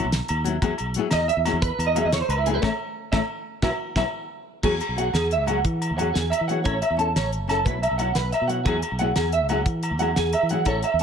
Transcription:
0.04 B1
0.12 snare, closed hi-hat
0.28 D#2, closed hi-hat, low agogo
0.44 F#3 B3 E4, closed hi-hat
0.62 E2 F#3 B3 E4 G#4, kick, closed hi-hat, low agogo
0.78 B1, closed hi-hat, low agogo
0.94 F#3 B3, closed hi-hat
0.99 E4 G#4
1.11 E2 D#5, snare, closed hi-hat, low agogo
1.28 E5, closed hi-hat
1.37 E2
1.45 F#3 B3 E4 G#4, snare, closed hi-hat, low agogo
1.53 E2
1.62 B4, kick, closed hi-hat
1.79 E2, closed hi-hat, low agogo
1.87 D#5
1.95 F#3 B3 E4 G#4 E5, closed hi-hat, low agogo
2.05 E2 D#5
2.13 C#5, snare, closed hi-hat
2.21 C5
2.29 C#2 B4, closed hi-hat, low agogo
2.38 E4
2.46 F#3 B3 E4 G#4, closed hi-hat
2.54 B4
2.62 A1 A3 C#4 E4 A4 C#5 E5, kick, snare, low agogo
3.12 A1 A3 C#4 E4 A4 C#5 E5, kick, snare, low agogo
3.62 B1 F#3 B3 E4 F#4 B4 E5, kick, snare, low agogo
3.96 B1 F#3 B3 E4 F#4 B4 E5, kick, snare, low agogo
4.63 E2 F#3 B3 F#4 G#4, kick, crash, low agogo
4.80 closed hi-hat, low agogo
4.89 B1
4.96 F#3 B3 F#4 G#4 F#5, closed hi-hat
5.13 E2 G#4, snare, closed hi-hat, low agogo
5.31 E5, closed hi-hat
5.39 C#2
5.46 F#3 B3 F#4 G#4 F#5, closed hi-hat, low agogo
5.65 E3, kick, closed hi-hat
5.82 closed hi-hat, low agogo
5.91 E2
5.98 F#3 F#4 G#4 F#5, closed hi-hat, low agogo
6.14 E2 G#4, snare, closed hi-hat
6.30 E5, closed hi-hat, low agogo
6.41 E3
6.48 F#3 B3 F#4 G#4 F#5, closed hi-hat
6.64 A1 C#4 E4 A4 C#5, kick, closed hi-hat, low agogo
6.82 E5, closed hi-hat, low agogo
6.90 E2
6.97 C#4 E4 A4 A5, closed hi-hat
7.16 A1 C#5, snare, closed hi-hat, low agogo
7.33 closed hi-hat
7.40 F#1
7.48 C#4 E4 A4 A5, snare, closed hi-hat, low agogo
7.65 B1 F#3 B3 E4 B4, kick, closed hi-hat
7.82 E5, closed hi-hat, low agogo
7.91 B1
7.98 F#3 B3 E4 F#5, closed hi-hat, low agogo
8.15 B1 B4, snare, closed hi-hat
8.32 E5, closed hi-hat, low agogo
8.41 B2
8.48 F#3 B3 E4 F#5, closed hi-hat
8.65 E2 F#3 B3 E4 G#4, kick, closed hi-hat, low agogo
8.82 closed hi-hat, low agogo
8.92 B1
8.99 F#3 B3 E4 F#5, closed hi-hat
9.03 G#4
9.16 E2 G#4, snare, closed hi-hat, low agogo
9.32 E5, closed hi-hat
9.43 C#2
9.49 F#3 B3 E4 G#4 F#5, closed hi-hat, low agogo
9.66 E3, kick, closed hi-hat
9.83 closed hi-hat, low agogo
9.91 E2
9.99 F#3 B3 E4 G#4 F#5, closed hi-hat, low agogo
10.16 E2 G#4, snare, closed hi-hat
10.33 E5, closed hi-hat, low agogo
10.43 E3
10.49 F#3 B3 E4 F#5, closed hi-hat
10.53 G#4
10.65 A1 E4 A4 C#5, muted nylon-string guitar stroke, kick, closed hi-hat, low agogo
10.83 E5, closed hi-hat, low agogo
10.94 E2

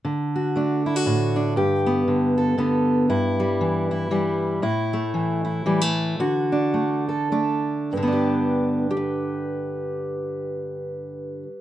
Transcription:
0.05 D3
0.36 F#4
0.56 A3 D4
0.86 E4
0.96 F#4
1.06 A2
1.36 D4
1.56 G2 G4
1.86 B3
2.08 D3
2.38 A4
2.58 D3 B3
3.09 G2 E4
3.40 G3
3.61 E3
3.91 E4
4.11 E3 G3
4.62 A2 E4
4.93 A3
5.14 E3
5.45 E4
5.66 E3 G3
5.81 A3
6.20 D3 F#4
6.52 D4
6.74 A3
7.09 A4
7.32 A3 D4
7.93 G2
7.97 D3
8.03 B3
8.08 D4
8.13 G4
8.91 G4
8.97 B4

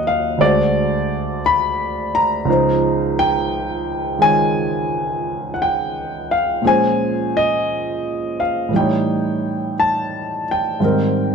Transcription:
Already playing: D#2 D#3 F3 F#3 C#5 D#5 F#5
0.07 F5
0.37 D2 D3 G#3 D5
0.41 F#4 C5
1.46 B5
2.15 A#5
2.45 C#2 C#3 F3
2.49 D#4 C5
3.19 G5
4.19 D#3 G#3 F4 C#5 G#5
5.54 F#5
5.62 G5
6.31 F5
6.62 A#2 F3 G#3 C#4
6.66 C5 G#5
7.37 D#5
8.40 F5
8.69 A2 E3
8.74 G3 D#4 G5
8.80 C#5
9.80 A5
10.51 G5
10.80 G#2 D#3 G3 C4 A#4

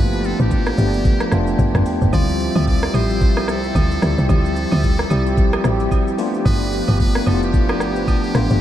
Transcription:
Already playing: G1 F3 A3 A#3 B3 D4 E4 F4 G4 B4
0.13 shaker
0.24 A4, shaker
0.39 A1 G4, shaker
0.51 kick, shaker
0.66 cross-stick, shaker
0.77 G1 A3 B3 D4 G4, shaker
0.94 shaker
1.05 kick, shaker
1.20 cross-stick, shaker
1.31 F1 A3 B3 D4 F4 A5, cross-stick, shaker
1.47 shaker
1.59 G1 G5, kick, shaker
1.74 G1, cross-stick, mid tom, shaker
1.86 G5, open hi-hat, shaker
2.01 G1, mid tom, shaker
2.13 D2 G3 C4 E4 F4 G4 D5 E5, kick, high agogo, shaker
2.29 shaker
2.40 shaker
2.55 D2, high agogo, shaker
2.67 D5, kick, shaker
2.83 cross-stick, shaker
2.94 A1 G3 C4 E4 G4 C5, high agogo, shaker
3.10 shaker
3.21 kick, shaker
3.37 cross-stick, high agogo
3.48 C2 A4, cross-stick, shaker
3.64 shaker
3.75 D2, kick, high agogo, shaker
3.91 shaker
4.02 D2 G3 C4 E4 G4, cross-stick, open hi-hat, shaker
4.18 C2, shaker
4.29 D2 A4, kick, high agogo, shaker
4.45 shaker
4.56 shaker
4.72 D2, high agogo, shaker
4.83 kick, shaker
4.99 cross-stick, shaker
5.10 C2 G3 C4 E4 G4, high agogo, shaker
5.26 shaker
5.37 kick, shaker
5.53 cross-stick, high agogo
5.64 A1 G3 C4 E4 F#4, cross-stick, shaker
5.72 G4
5.80 shaker
5.91 kick, high agogo, shaker
6.08 shaker
6.18 F3 A3 B3 D4 F4, open hi-hat, shaker
6.34 shaker
6.45 G1 B4, kick, high agogo, shaker
6.62 shaker
6.73 shaker
6.88 G1, high agogo, shaker
7.00 B4, kick, shaker
7.15 cross-stick, shaker
7.26 F1 A3 B3 D4 E4 A4, high agogo, shaker
7.34 F4
7.43 G4, shaker
7.53 kick, shaker
7.69 cross-stick, high agogo
7.80 G1, cross-stick, shaker
7.96 shaker
8.07 A1, kick, high agogo, shaker
8.24 shaker
8.34 A1 A3 B3 D4 F4, cross-stick, open hi-hat, shaker
8.50 G1, shaker

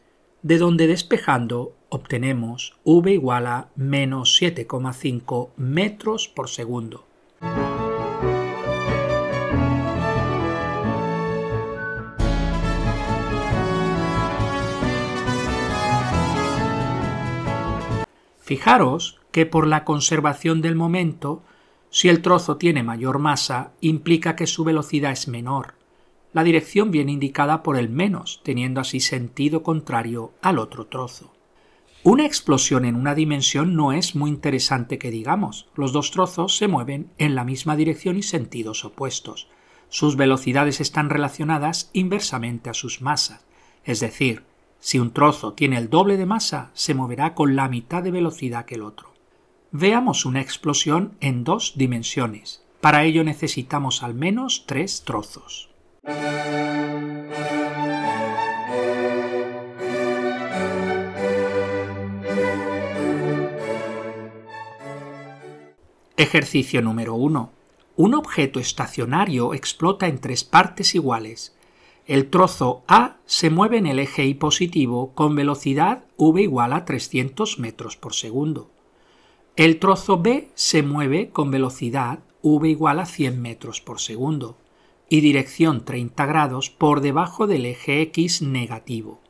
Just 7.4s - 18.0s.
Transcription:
Already playing: A2 E3 A3 C#4 C#5 E5 A5
7.54 A1 A2 C#3 G#4 G#5
7.76 A1 A2 A3 A4 C#5 E5 A5
7.97 A1 A2 E3 G#4 G#5
8.20 B1 B2 D3 F#3 B3 D4 F#4 D5 F#5 B5
8.53 A4 A5
8.62 B1 B2 D3 D5 B5
8.67 D6
8.85 B1 B2 D3 C#5
8.89 C#6
9.06 B1 B2 F#3 D5 B5 D6
9.29 B1 B2 D3 C#5 C#6
9.51 E1 E2 C#3 E3 A3 C#4 C#5 E5 A5
9.84 E4 E5
9.95 E1 E2 E3 G#3 D4 A4 D5 G#5 A5
10.16 E1 E2 D3 G#4 G#5
10.28 F#4 F#5
10.38 E1 E2 G#3 E4 B4 D5 E5 G#5
10.61 E1 E2 E3
10.74 G#4 G#5
10.83 A1 A2 C#3 A3 C#4 A4 C#5 A5
11.29 A1 A2 E3 A5
11.51 A1 A2 C#3
11.64 C#6
11.74 A1 A2 A3 F#6
11.97 A1 A2 E3 E6
12.19 A1 A2 C#3 E3 A3 C#4 C#5 E5, concert bass drum, snare, crash
12.52 E3 E4 E5, snare
12.63 A1 A2 A3 E4 A4 A5, concert bass drum, snare
12.85 A1 A2 G#3 G#4 G#5
13.07 A1 A2 A3 C#4 A4 A5, concert bass drum, snare
13.29 A1 A2 G#3 G#4 G#5
13.41 snare
13.50 A1 A2 F#3 A3 F#4 F#5, concert bass drum, snare
13.74 snare
13.85 snare
13.94 A1 A2 E3 C#4 E4 E5, concert bass drum
14.17 A1 A2, snare
14.28 D3 D4 D5
14.38 A1 A2 C#3 C#4 C#5, concert bass drum, snare
14.60 A1 A2, snare
14.81 B1 B2 D3 B3 D4 D5 F#5, concert bass drum, snare, crash
15.15 F#3 F#4 F#5, snare
15.25 B1 B2 B3 B4 D5 F#5 B5, concert bass drum, snare
15.47 B1 B2 A3 A4 A5
15.69 B1 B2 G#3 B3 G#4 G#5, concert bass drum, snare
15.91 B1 B2
16.01 F#3 F#4 F#5, snare
16.11 E1 E2 E3 C#4 E4 E5 A5, concert bass drum, snare
16.34 G#3 G#4 G#5, snare
16.46 snare
16.57 E1 E2 A3 C#4 A4 E5 A5, concert bass drum
16.79 E1 E2, snare
16.89 F#3 F#4 F#5
17.01 E1 E2 E3 G#3 B3 E4 E5 G#5, concert bass drum, snare
17.24 E1 E2, snare
17.45 A1 A2 C#3 A3 C#4 C#5 E5 A5, concert bass drum, snare, crash
17.68 A1 A2
17.78 E3 E4 E5, snare
17.90 A1 A2 A3 C#4 A4 A5, concert bass drum, snare

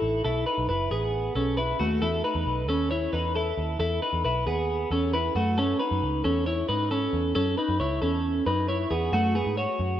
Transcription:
Already playing: E4 A4
0.02 A1
0.25 B1 E4 A4
0.46 D#4 B4
0.58 B1
0.69 F#1 E4 B4
0.91 A1 B3 G#4
1.35 B1 C#4 A4
1.57 E4 B4
1.79 D#2 A3 F#4
2.02 E2 E4 A4
2.24 D#4 B4
2.35 E2
2.46 B1
2.68 D#2 C#4 A4
2.91 E4 C#5
3.13 E2 D#4 B4
3.35 E4 A4
3.57 D#2
3.79 E2 E4 A4
4.02 D#4 B4
4.13 E2
4.25 B1 E4 B4
4.46 D#2 B3 G#4
4.91 E2 C#4 A4
5.14 E4 B4
5.35 F#2 A3 F#4
5.58 C#4 A4
5.79 D#4 B4
5.91 F#2
6.03 C#2
6.24 E2 C#4 A4
6.46 E4 C#5
6.69 G#2 D#4 B4
6.91 C#4 A4
7.13 E2
7.35 F#2 C#4 A4
7.58 D#4 B4
7.69 F#2
7.80 C#2 E4 C#5
8.02 E2 C#4 A4
8.46 F#2 D#4 B4
8.69 E4 C#5
8.91 E2 B3 G#4
9.12 F#2 A3 F#4
9.35 B3 G#4
9.46 G#2
9.57 F#4 C#5
9.79 F#2

